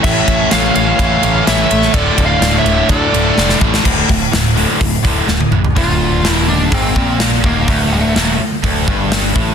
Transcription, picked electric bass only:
X:1
M:4/4
L:1/8
Q:1/4=125
K:Dm
V:1 name="Picked electric bass" clef=bass
A,,, A,,, A,,, A,,, A,,, A,,, A,,, A,,, | D,,, D,,, D,,, D,,, D,, D,,, F,,, A,,, | D,,, D,,, D,,,2 D,,, D,,, D,,, A,,, | [K:Cmix] D,,,2 _E,,,2 ^G,,, B,,,2 E,,, |
D,,,2 _E,,, z D,,, G,,,2 A,,, |]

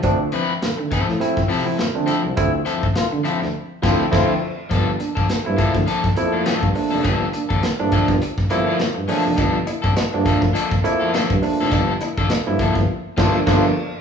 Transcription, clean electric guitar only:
X:1
M:4/4
L:1/16
Q:"Swing 16ths" 1/4=103
K:Gdor
V:1 name="Clean electric guitar"
z2 [F,CE=B] z3 [F,CEA] z3 [F,CEA] z3 [F,CEA] z | z2 [F,CEA] z3 [F,CEA] z3 [F,CEA]2 [F,CEA]2 z2 | [F,B,DA] z2 [F,B,DA] z2 [F,B,DA] z [F,B,DA] z2 [F,B,DA] [F,B,DA] z2 [F,B,DA] | [F,B,DA] z2 [F,B,DA] z2 [F,B,DA] z3 [F,B,DA] [F,B,DA] z2 [F,B,DA] z |
[F,B,DA] z2 [F,B,DA] z2 [F,B,DA] z [F,B,DA] z2 [F,B,DA] [F,B,DA] z2 [F,B,DA] | [F,B,DA] z2 [F,B,DA] z2 [F,B,DA] z3 [F,B,DA]2 [F,B,DA]2 z2 |]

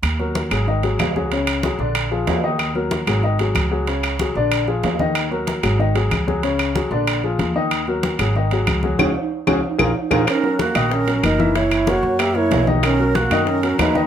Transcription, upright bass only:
X:1
M:4/4
L:1/8
Q:1/4=187
K:Ebm
V:1 name="Upright bass" clef=bass
E,,3 A,,,3 D,,2- | D,,3 B,,,3 E,,2- | E,,3 A,,,3 D,,2- | D,,3 B,,,3 E,,2- |
E,,3 A,,,3 D,,2- | D,,3 B,,,3 E,,2- | E,,3 A,,,3 D,,2 | D,, z2 D,, z B,,, z B,,, |
z3 B,,,3 G,,,2- | G,,,3 G,,3 C,,2- | C,,3 ^F,,3 ^D,,2 |]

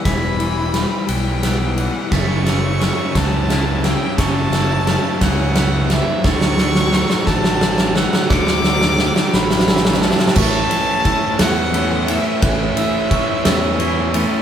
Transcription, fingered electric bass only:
X:1
M:6/8
L:1/8
Q:3/8=58
K:Amix
V:1 name="Fingered electric bass" clef=bass
E,,,3 B,,,3 | F,,,3 C,,3 | F,,,3 C,,3 | D,,3 A,,,3 |
D,,3 A,,,3 | A,,, z2 E,,3 | A,,, z2 E,,3 |]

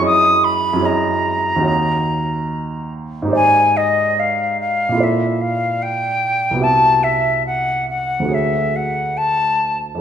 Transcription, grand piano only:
X:1
M:4/4
L:1/8
Q:1/4=73
K:D#phr
V:1 name="Grand piano"
[F,,EGcd]2 [F,,EGcd]2 [D,,DFcd]4 | [K:Cphr] [A,,EGc=d]4 [B,,=EF=Ad]4 | [C,,=B,^FG=e]4 [=D,,=A,F^G^c]4 |]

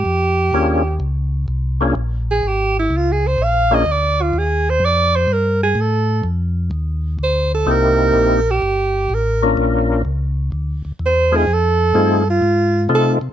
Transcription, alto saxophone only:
X:1
M:4/4
L:1/8
Q:"Swing" 1/4=126
K:Bb
V:1 name="Alto saxophone"
G4 z4 | z _A G =E (3F A c f _e | d F _A c d c B A | A2 z4 c A |
B3 G3 B z | z6 c _A | A3 F3 A z |]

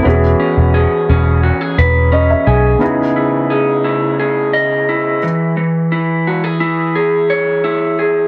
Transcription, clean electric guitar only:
X:1
M:4/4
L:1/16
Q:1/4=87
K:E
V:1 name="Clean electric guitar"
E,2 C2 G2 C2 F G B2 C2 G2 | C,2 E2 G2 E2 G2 d2 E2 E,2 | E,2 E2 F G E2 G2 c2 E2 G2 |]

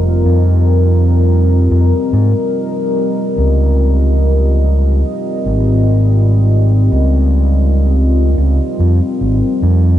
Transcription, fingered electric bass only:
X:1
M:4/4
L:1/16
Q:1/4=72
K:Dblyd
V:1 name="Fingered electric bass" clef=bass
F,,, F,,6- F,, F,, z A,, z4 z | D,,8 z2 A,,,6- | A,,, D,,6- D,, D,, z F,, z A,,, z F,,2 |]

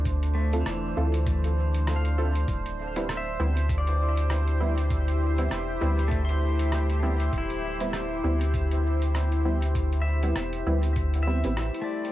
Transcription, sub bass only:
X:1
M:4/4
L:1/16
Q:"Swing 16ths" 1/4=99
K:Aphr
V:1 name="Sub bass" clef=bass
D,,4 E,,,2 D,,8- D,,2 | D,,,6 D,,8- D,,2- | D,,4 E,,,2 D,,8- D,,2 | D,,,6 D,,8- D,,2- |
D,,4 E,,,2 D,,4- D,, A,,,2 z3 |]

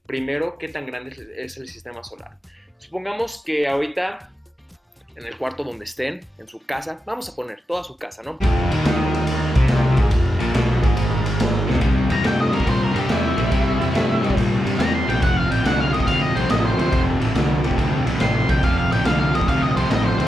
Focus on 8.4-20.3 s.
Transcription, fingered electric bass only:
X:1
M:4/4
L:1/8
Q:"Swing" 1/4=141
K:F
V:1 name="Fingered electric bass" clef=bass
F,,, _E,, E,,3 C,,2 _A,,, | F,,, B,,, =B,,, _A,,,4 C,, | C,, E,, G,,2 B,, G,, E,, B,,, | C,, E,, G,,2 B,, G,, E,, B,,, |
F,,, A,,, C,,2 D,, C,, A,,, D,, | F,,, A,,, C,,2 D,, C,, A,,, D,, | F,,, A,,, C,,2 D,, C,, A,,, D,, |]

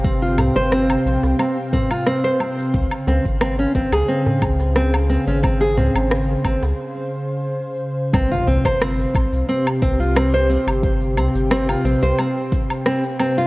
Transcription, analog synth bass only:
X:1
M:4/4
L:1/16
Q:"Swing 16ths" 1/4=89
K:none
V:1 name="Analog synth bass" clef=bass
G,,,2 C,, G,,,2 z _B,,, C,, z8 | _D,, z D,, _A,,,2 z A,,, D,, z2 D,,4 z A,,,- | _A,,,2 _D,, A,,,2 z A,,, D,, z8 | C,, z C,, G,,,2 z _B,,, C,, z2 C,,4 z G,,,- |
G,,,2 C,, G,,,2 z _B,,, C,, z8 |]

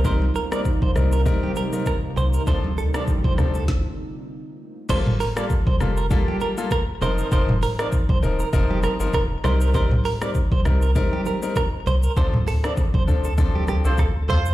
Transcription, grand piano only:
X:1
M:4/4
L:1/16
Q:"Swing 16ths" 1/4=99
K:Gm
V:1 name="Grand piano"
[G,CEB] z2 [G,CEB] z2 [G,CEB] z [G,CEB]3 [G,CEB] z4 | [F,CDA] z2 [F,CDA] z2 [F,CDA] z8 z | [G,B,FA] z2 [G,B,FA] z2 [G,B,FA] z [G,B,FA]3 [G,B,FA] z2 [F,CEB]2 | [F,CEB] z2 [F,CEB] z2 [F,CEB] z [F,CEB]3 [F,CEB] z2 [G,CEB]2 |
[G,CEB] z2 [G,CEB] z2 [G,CEB] z [G,CEB]3 [G,CEB] z4 | [F,CDA] z2 [F,CDA] z2 [F,CDA] z [F,CDA]3 [F,CDA] z4 |]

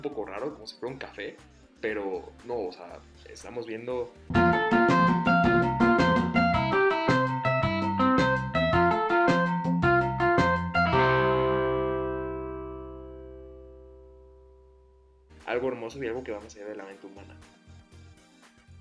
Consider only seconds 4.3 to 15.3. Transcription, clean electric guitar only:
X:1
M:12/8
L:1/8
Q:3/8=109
K:C
V:1 name="Clean electric guitar"
F A F c z f F z F c z f | E G E c z e E z C c z e | F A F c z2 F z F c z f | [EGc]12- |
[EGc]12 |]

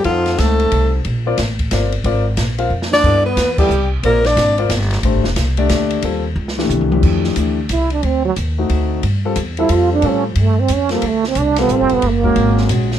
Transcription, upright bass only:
X:1
M:3/4
L:1/8
Q:"Swing" 1/4=180
K:Bblyd
V:1 name="Upright bass" clef=bass
F,,2 ^C,,2 =C,,2 | B,,,2 A,,,2 G,,,2 | ^G,,,2 ^A,,,2 ^E,,2 | G,,2 E,,2 C,,2 |
B,,,2 _A,,,2 G,,,2 | (3A,,, G,,, E,,, C,,2 D,,2 | _E,,2 _D,,2 C,,2 | [K:F] F,,2 D,,2 C,,2 |
D,,2 _E,,2 D,,2 | G,,2 E,,2 F,,2 | A,,2 G,,2 F,,2 | D,,2 C,,2 (3A,,, F,,, D,,, |
_G,,,2 _A,,,2 B,,,2 |]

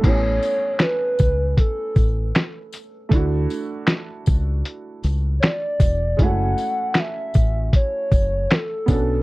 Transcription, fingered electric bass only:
X:1
M:4/4
L:1/8
Q:"Swing 16ths" 1/4=78
K:F#m
V:1 name="Fingered electric bass" clef=bass
A,,, z2 C,, z A,,, z2 | D,, z2 C,, z C,, z E,,, | F,,, z2 A,,, z F,,, z B,,, |]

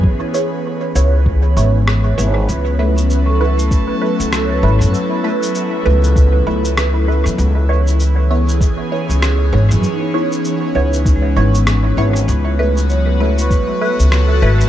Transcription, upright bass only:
X:1
M:4/4
L:1/16
Q:"Swing 16ths" 1/4=98
K:C#m
V:1 name="Upright bass" clef=bass
z6 C,,4 G,,,4 G,,,2 | C,,8 z3 C,,3 G,,, F,, | z6 C,,4 C,,4- C,, E,, | C,,8 z3 C,,3 G,,, F,, |
z6 C,,4 G,,,4 G,,,2 | C,,8 z3 C,,3 G,,, F,, |]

